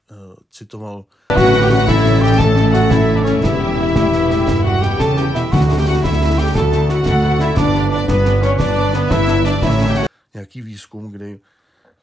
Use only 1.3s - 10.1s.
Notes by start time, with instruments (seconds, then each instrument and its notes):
Already playing: clarinet B4
1.36 double bass section A1, cello section A2, harp A2, violin section C#4 F#5, cor anglais F#4, french horn section F#4, viola section F#4, concert bass drum, snare
1.54 harp A3, violin section A3 E4
1.61 cor anglais G4, french horn section G4, viola section G4, violin section G5
1.70 harp C#4, violin section C#4 F#5, french horn section F#4, cor anglais F#4, viola section F#4
1.86 violin section A3 E4 E5, french horn section E4, cor anglais E4, harp E4, viola section E4, clarinet A4, concert bass drum, snare
2.05 harp C#4, violin section C#4
2.21 harp A3, violin section A3 E4 G5, french horn section G4, cor anglais G4, viola section G4
2.38 harp E3, violin section C#4 A5, french horn section A4, cor anglais A4, viola section A4, concert bass drum, snare
2.56 harp A3, violin section A3 E4, snare
2.72 harp C#4, violin section C#4 F#5, french horn section F#4, cor anglais F#4, viola section F#4, snare
2.90 violin section A3 E4 E5, french horn section E4, cor anglais E4, viola section E4, harp E4, concert bass drum, snare
3.08 harp C#4, violin section C#4
3.16 cor anglais D4, french horn section D4, viola section D4, violin section D5
3.23 harp A3, violin section A3 E4 C#5, cor anglais C#4, french horn section C#4, viola section C#4, snare
3.41 double bass section E1, cello section E2, harp E3, violin section B3 E4 E5, french horn section E4, viola section E4, cor anglais E4, clarinet G4, concert bass drum, snare
3.60 violin section G3 G4, harp B3
3.78 violin section B3 E4, harp E4
3.96 cello section A2, violin section G3 G4, concert bass drum, snare
4.12 violin section B3 E4, harp E4, snare
4.23 cello section B2
4.31 cello section A2, violin section G3 G4, harp B3, snare
4.48 cello section G2, harp G3, violin section B3 E4, concert bass drum, snare
4.64 violin section G3 G4 F#5, harp B3, cor anglais F#4, viola section F#4, french horn section F#4
4.82 cello section B2, violin section B3 E4 G5, harp E4, cor anglais G4, viola section G4, french horn section G4, snare
4.99 cello section C#3, violin section G3 G4 A5, harp G4, cor anglais A4, viola section A4, french horn section A4, concert bass drum, snare
5.17 violin section B3 E4 G5, harp E4, cor anglais G4, viola section G4, french horn section G4, snare
5.34 cello section B2, violin section G3 G4 E5, harp B3, viola section E4, cor anglais E4, french horn section E4, snare
5.51 cello section D2, double bass section D2, timpani D3, harp D3, violin section A3 E4 F#5, cor anglais F#4, viola section F#4, french horn section F#4, concert bass drum, snare, crash
5.69 violin section A3 E4, harp D4
5.78 french horn section G4, cor anglais G4, viola section G4, violin section G5
5.86 violin section A3 E4 F#5, harp E4, cor anglais F#4, french horn section F#4, viola section F#4
6.03 cello section D2, double bass section D2, violin section A3 E4 E5, viola section E4, cor anglais E4, french horn section E4, harp A4, concert bass drum, snare
6.21 violin section A3 E4, harp E4
6.38 violin section A3 E4 G5, harp D4, viola section G4, cor anglais G4, french horn section G4
6.55 cello section D2, double bass section D2, harp A3, violin section A3 E4 A5, clarinet F#4, cor anglais A4, viola section A4, french horn section A4, concert bass drum, snare
6.72 violin section A3 E4, harp D4, snare
6.89 violin section A3 E4 F#5, harp E4, cor anglais F#4, viola section F#4, french horn section F#4, snare
7.06 cello section D2, double bass section D2, violin section A3 E4, harp A4, clarinet A4, concert bass drum, snare
7.23 violin section A3 E4, harp E4
7.40 violin section A3 E4 E5, harp D4, viola section E4, cor anglais E4, french horn section E4, snare
7.57 double bass section G1, harp G2, cello section G2, violin section B3 D4 D5, viola section D4, cor anglais D4, french horn section D4, clarinet B4, concert bass drum, snare
7.74 harp B3, violin section B3 D4
7.91 violin section B3 D4 D5, viola section D4, cor anglais D4, harp D4, french horn section D4
8.08 double bass section G1, cello section G2, cor anglais B3, french horn section B3, violin section B3 D4 B4, viola section B3, harp G4, concert bass drum, snare
8.25 violin section B3 D4, harp D4, snare
8.42 harp B3, violin section B3 D4 C#5, cor anglais C#4, viola section C#4, french horn section C#4, snare
8.59 double bass section G1, cello section G2, harp D3, violin section B3 D4 D5, cor anglais D4, viola section D4, french horn section D4, concert bass drum, snare
8.77 harp B3, violin section B3 D4
8.94 french horn section B3, cor anglais B3, violin section B3 D4 B4, viola section B3, harp D4, snare
9.10 double bass section G1, cello section G2, violin section B3 D4 E5, french horn section E4, viola section E4, cor anglais E4, harp G4, concert bass drum, snare
9.28 violin section B3 D4, harp D4, snare
9.45 harp B3, violin section B3 D4 D5, cor anglais D4, viola section D4, french horn section D4, snare
9.62 double bass section A1, harp A2, cello section A2, violin section A3 C#4 E5, french horn section E4, viola section E4, cor anglais E4, clarinet C#5, concert bass drum, snare
9.79 harp A3, violin section A3 C#4
9.87 french horn section G4, viola section G4, cor anglais G4, violin section G5
9.96 violin section A3 C#4 F#5, harp C#4, french horn section F#4, viola section F#4, cor anglais F#4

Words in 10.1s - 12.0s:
nějaký výzkum, kdy